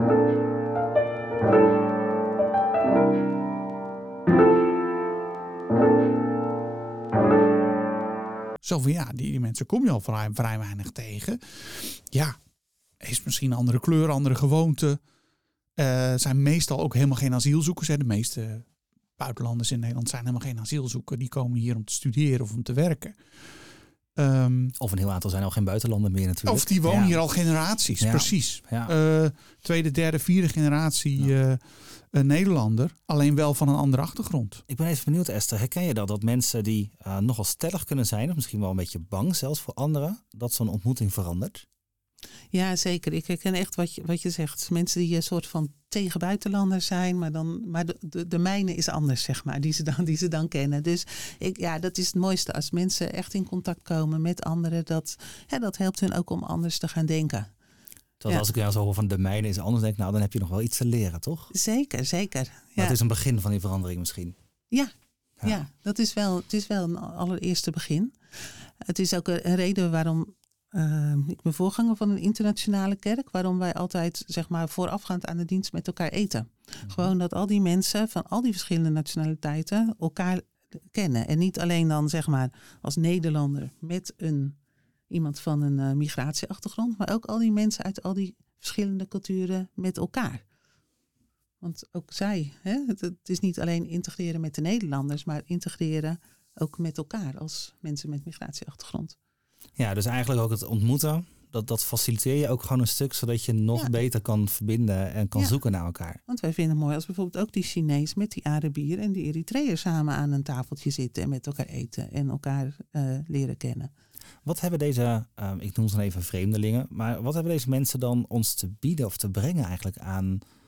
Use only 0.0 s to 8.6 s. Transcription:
0, 0, Header, 1, 2, 480
1, 0, Start_track
1, 0, Tempo, 714286
1, 25, Time_signature, 4, 2, 24, 8
1, 5753, End_track
2, 0, Start_track
2, 0, Title_t, "Upright piano"
2, 0, Program_c, 0, 0
2, 0, Control_c, 0, 64, 127
2, 0, Note_on_c, 0, 46, 58
2, 7, Note_on_c, 0, 58, 55
2, 27, Note_on_c, 0, 60, 51
2, 34, Control_c, 0, 64, 0
2, 46, Note_on_c, 0, 62, 50
2, 65, Note_on_c, 0, 69, 65
2, 167, Control_c, 0, 64, 127
2, 506, Note_on_c, 0, 77, 57
2, 516, Note_off_c, 0, 69, 0
2, 634, Note_off_c, 0, 77, 0
2, 640, Note_on_c, 0, 74, 69
2, 868, Note_off_c, 0, 74, 0
2, 881, Note_on_c, 0, 70, 53
2, 946, Note_off_c, 0, 46, 0
2, 949, Note_on_c, 0, 45, 66
2, 957, Note_off_c, 0, 58, 0
2, 967, Note_off_c, 0, 60, 0
2, 967, Note_on_c, 0, 55, 62
2, 976, Note_off_c, 0, 62, 0
2, 986, Note_on_c, 0, 62, 62
2, 992, Control_c, 0, 64, 0
2, 1007, Note_on_c, 0, 64, 65
2, 1026, Note_on_c, 0, 69, 79
2, 1109, Note_off_c, 0, 70, 0
2, 1111, Control_c, 0, 64, 127
2, 1603, Note_on_c, 0, 74, 54
2, 1702, Note_off_c, 0, 74, 0
2, 1705, Note_on_c, 0, 79, 62
2, 1833, Note_off_c, 0, 79, 0
2, 1842, Note_on_c, 0, 76, 66
2, 1907, Note_off_c, 0, 45, 0
2, 1908, Note_on_c, 0, 48, 58
2, 1917, Note_off_c, 0, 55, 0
2, 1926, Note_off_c, 0, 62, 0
2, 1928, Note_on_c, 0, 55, 59
2, 1937, Note_off_c, 0, 64, 0
2, 1947, Note_off_c, 0, 69, 0
2, 1948, Note_on_c, 0, 62, 55
2, 1954, Control_c, 0, 64, 0
2, 1967, Note_on_c, 0, 64, 55
2, 1986, Note_on_c, 0, 70, 69
2, 2069, Note_off_c, 0, 76, 0
2, 2089, Control_c, 0, 64, 127
2, 2867, Note_off_c, 0, 48, 0
2, 2869, Note_on_c, 0, 53, 73
2, 2877, Note_off_c, 0, 55, 0
2, 2888, Note_off_c, 0, 62, 0
2, 2890, Note_on_c, 0, 60, 64
2, 2897, Note_off_c, 0, 64, 0
2, 2907, Note_off_c, 0, 70, 0
2, 2909, Note_on_c, 0, 64, 64
2, 2915, Control_c, 0, 64, 0
2, 2929, Note_on_c, 0, 67, 58
2, 2948, Note_on_c, 0, 69, 77
2, 3025, Control_c, 0, 64, 127
2, 3827, Note_off_c, 0, 53, 0
2, 3828, Note_on_c, 0, 46, 61
2, 3838, Note_off_c, 0, 60, 0
2, 3848, Note_off_c, 0, 64, 0
2, 3848, Note_on_c, 0, 58, 57
2, 3858, Note_off_c, 0, 67, 0
2, 3868, Note_off_c, 0, 69, 0
2, 3869, Note_on_c, 0, 60, 61
2, 3874, Control_c, 0, 64, 0
2, 3887, Note_on_c, 0, 62, 57
2, 3908, Note_on_c, 0, 69, 72
2, 4003, Control_c, 0, 64, 127
2, 4787, Note_off_c, 0, 46, 0
2, 4788, Note_on_c, 0, 45, 74
2, 4797, Note_off_c, 0, 58, 0
2, 4807, Note_on_c, 0, 55, 66
2, 4808, Note_off_c, 0, 60, 0
2, 4816, Note_off_c, 0, 62, 0
2, 4827, Note_on_c, 0, 62, 69
2, 4828, Note_off_c, 0, 69, 0
2, 4833, Control_c, 0, 64, 0
2, 4847, Note_on_c, 0, 64, 59
2, 4866, Note_on_c, 0, 68, 66
2, 4895, Note_off_c, 0, 68, 0
2, 4910, Note_on_c, 0, 69, 75
2, 4949, Control_c, 0, 64, 127
2, 5747, Note_off_c, 0, 45, 0
2, 5753, Note_off_c, 0, 55, 0
2, 5753, Note_off_c, 0, 62, 0
2, 5753, Note_off_c, 0, 64, 0
2, 5753, Note_off_c, 0, 69, 0
2, 5753, End_track
0, 0, End_of_file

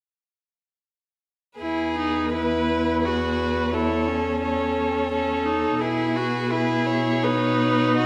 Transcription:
0, 0, Header, 1, 5, 480
1, 0, Start_track
1, 0, Key_signature, 4, "major"
1, 0, Tempo, 750939
1, 1018, Time_signature, 3, 2, 24, 8
1, 1491, Tempo, 696056
1, 4371, Tempo, 729040
1, 5390, End_track
2, 0, Start_track
2, 0, Title_t, "Violin"
2, 0, Program_c, 0, 40
2, 1016, Note_on_c, 0, 71, 28
2, 1948, Note_off_c, 0, 71, 0
2, 1978, Note_on_c, 0, 68, 28
2, 2444, Note_off_c, 0, 68, 0
2, 2455, Note_on_c, 0, 73, 31
2, 2924, Note_off_c, 0, 73, 0
2, 2938, Note_on_c, 0, 73, 31
2, 3868, Note_off_c, 0, 73, 0
2, 3896, Note_on_c, 0, 71, 32
2, 4365, Note_off_c, 0, 71, 0
2, 4373, Note_on_c, 0, 71, 38
2, 4605, Note_on_c, 0, 73, 37
2, 4615, Note_off_c, 0, 71, 0
2, 5329, Note_off_c, 0, 73, 0
2, 5336, Note_on_c, 0, 75, 39
2, 5390, Note_off_c, 0, 75, 0
2, 5390, End_track
3, 0, Start_track
3, 0, Title_t, "Violin"
3, 0, Program_c, 1, 40
3, 1019, Note_on_c, 1, 68, 25
3, 1466, Note_off_c, 1, 68, 0
3, 1492, Note_on_c, 1, 71, 29
3, 1967, Note_off_c, 1, 71, 0
3, 1981, Note_on_c, 1, 71, 25
3, 2456, Note_on_c, 1, 69, 26
3, 2466, Note_off_c, 1, 71, 0
3, 2925, Note_off_c, 1, 69, 0
3, 2930, Note_on_c, 1, 69, 29
3, 3394, Note_off_c, 1, 69, 0
3, 3414, Note_on_c, 1, 69, 30
3, 3889, Note_on_c, 1, 68, 30
3, 3899, Note_off_c, 1, 69, 0
3, 4368, Note_off_c, 1, 68, 0
3, 4372, Note_on_c, 1, 68, 36
3, 4854, Note_on_c, 1, 71, 34
3, 4864, Note_off_c, 1, 68, 0
3, 5332, Note_off_c, 1, 71, 0
3, 5336, Note_on_c, 1, 66, 32
3, 5390, Note_off_c, 1, 66, 0
3, 5390, End_track
4, 0, Start_track
4, 0, Title_t, "Viola"
4, 0, Program_c, 2, 41
4, 1019, Note_on_c, 2, 64, 29
4, 1241, Note_off_c, 2, 64, 0
4, 1263, Note_on_c, 2, 63, 28
4, 1489, Note_off_c, 2, 63, 0
4, 1496, Note_on_c, 2, 64, 28
4, 1985, Note_on_c, 2, 66, 27
4, 1996, Note_off_c, 2, 64, 0
4, 2447, Note_off_c, 2, 66, 0
4, 2451, Note_on_c, 2, 64, 31
4, 2700, Note_on_c, 2, 61, 29
4, 2711, Note_off_c, 2, 64, 0
4, 3408, Note_off_c, 2, 61, 0
4, 3412, Note_on_c, 2, 61, 34
4, 3645, Note_on_c, 2, 63, 34
4, 3655, Note_off_c, 2, 61, 0
4, 3884, Note_on_c, 2, 64, 35
4, 3894, Note_off_c, 2, 63, 0
4, 4132, Note_on_c, 2, 66, 34
4, 4142, Note_off_c, 2, 64, 0
4, 4370, Note_on_c, 2, 64, 34
4, 4380, Note_off_c, 2, 66, 0
4, 4849, Note_on_c, 2, 63, 40
4, 4859, Note_off_c, 2, 64, 0
4, 5390, Note_off_c, 2, 63, 0
4, 5390, End_track
5, 0, Start_track
5, 0, Title_t, "Cello"
5, 0, Program_c, 3, 42
5, 1021, Note_on_c, 3, 40, 27
5, 3859, Note_off_c, 3, 40, 0
5, 3886, Note_on_c, 3, 47, 33
5, 5390, Note_off_c, 3, 47, 0
5, 5390, End_track
0, 0, End_of_file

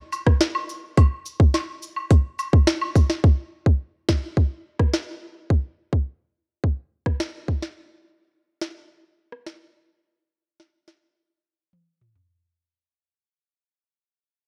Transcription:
0, 0, Header, 1, 2, 480
1, 0, Start_track
1, 0, Tempo, 566038
1, 827, Time_signature, 4, 2, 24, 8
1, 12271, End_track
2, 0, Start_track
2, 0, Title_t, "Drums"
2, 107, Note_on_c, 9, 69, 75
2, 107, Note_on_c, 9, 76, 77
2, 192, Note_off_c, 9, 69, 0
2, 192, Note_off_c, 9, 76, 0
2, 227, Note_on_c, 9, 36, 92
2, 227, Note_on_c, 9, 37, 94
2, 311, Note_off_c, 9, 37, 0
2, 312, Note_off_c, 9, 36, 0
2, 346, Note_on_c, 9, 38, 124
2, 346, Note_on_c, 9, 42, 82
2, 431, Note_off_c, 9, 38, 0
2, 431, Note_off_c, 9, 42, 0
2, 466, Note_on_c, 9, 76, 83
2, 551, Note_off_c, 9, 76, 0
2, 587, Note_on_c, 9, 69, 77
2, 672, Note_off_c, 9, 69, 0
2, 826, Note_on_c, 9, 42, 73
2, 827, Note_on_c, 9, 36, 118
2, 827, Note_on_c, 9, 76, 82
2, 911, Note_off_c, 9, 42, 0
2, 912, Note_off_c, 9, 36, 0
2, 912, Note_off_c, 9, 76, 0
2, 1066, Note_on_c, 9, 69, 82
2, 1150, Note_off_c, 9, 69, 0
2, 1186, Note_on_c, 9, 36, 99
2, 1271, Note_off_c, 9, 36, 0
2, 1307, Note_on_c, 9, 38, 73
2, 1307, Note_on_c, 9, 76, 74
2, 1309, Note_on_c, 9, 42, 86
2, 1391, Note_off_c, 9, 38, 0
2, 1392, Note_off_c, 9, 76, 0
2, 1393, Note_off_c, 9, 42, 0
2, 1546, Note_on_c, 9, 69, 84
2, 1630, Note_off_c, 9, 69, 0
2, 1665, Note_on_c, 9, 76, 69
2, 1750, Note_off_c, 9, 76, 0
2, 1785, Note_on_c, 9, 42, 87
2, 1786, Note_on_c, 9, 36, 104
2, 1870, Note_off_c, 9, 42, 0
2, 1871, Note_off_c, 9, 36, 0
2, 2026, Note_on_c, 9, 69, 75
2, 2026, Note_on_c, 9, 76, 76
2, 2111, Note_off_c, 9, 69, 0
2, 2111, Note_off_c, 9, 76, 0
2, 2147, Note_on_c, 9, 36, 93
2, 2231, Note_off_c, 9, 36, 0
2, 2265, Note_on_c, 9, 38, 123
2, 2265, Note_on_c, 9, 42, 81
2, 2350, Note_off_c, 9, 38, 0
2, 2350, Note_off_c, 9, 42, 0
2, 2386, Note_on_c, 9, 76, 81
2, 2471, Note_off_c, 9, 76, 0
2, 2506, Note_on_c, 9, 36, 88
2, 2506, Note_on_c, 9, 69, 77
2, 2591, Note_off_c, 9, 36, 0
2, 2591, Note_off_c, 9, 69, 0
2, 2626, Note_on_c, 9, 38, 71
2, 2711, Note_off_c, 9, 38, 0
2, 2747, Note_on_c, 9, 36, 112
2, 2832, Note_off_c, 9, 36, 0
2, 3106, Note_on_c, 9, 36, 90
2, 3191, Note_off_c, 9, 36, 0
2, 3466, Note_on_c, 9, 36, 86
2, 3466, Note_on_c, 9, 38, 105
2, 3550, Note_off_c, 9, 38, 0
2, 3551, Note_off_c, 9, 36, 0
2, 3706, Note_on_c, 9, 36, 94
2, 3791, Note_off_c, 9, 36, 0
2, 4066, Note_on_c, 9, 37, 86
2, 4067, Note_on_c, 9, 36, 85
2, 4151, Note_off_c, 9, 37, 0
2, 4152, Note_off_c, 9, 36, 0
2, 4185, Note_on_c, 9, 38, 122
2, 4270, Note_off_c, 9, 38, 0
2, 4667, Note_on_c, 9, 36, 108
2, 4752, Note_off_c, 9, 36, 0
2, 5026, Note_on_c, 9, 36, 90
2, 5111, Note_off_c, 9, 36, 0
2, 5627, Note_on_c, 9, 36, 97
2, 5712, Note_off_c, 9, 36, 0
2, 5987, Note_on_c, 9, 37, 84
2, 5988, Note_on_c, 9, 36, 87
2, 6072, Note_off_c, 9, 36, 0
2, 6072, Note_off_c, 9, 37, 0
2, 6106, Note_on_c, 9, 38, 116
2, 6191, Note_off_c, 9, 38, 0
2, 6347, Note_on_c, 9, 36, 87
2, 6431, Note_off_c, 9, 36, 0
2, 6466, Note_on_c, 9, 38, 63
2, 6551, Note_off_c, 9, 38, 0
2, 7305, Note_on_c, 9, 38, 99
2, 7390, Note_off_c, 9, 38, 0
2, 7907, Note_on_c, 9, 37, 85
2, 7991, Note_off_c, 9, 37, 0
2, 8026, Note_on_c, 9, 38, 114
2, 8111, Note_off_c, 9, 38, 0
2, 8988, Note_on_c, 9, 38, 64
2, 9072, Note_off_c, 9, 38, 0
2, 9226, Note_on_c, 9, 38, 98
2, 9310, Note_off_c, 9, 38, 0
2, 9948, Note_on_c, 9, 48, 54
2, 10033, Note_off_c, 9, 48, 0
2, 10188, Note_on_c, 9, 45, 88
2, 10273, Note_off_c, 9, 45, 0
2, 10308, Note_on_c, 9, 43, 83
2, 10393, Note_off_c, 9, 43, 0
2, 12271, End_track
0, 0, End_of_file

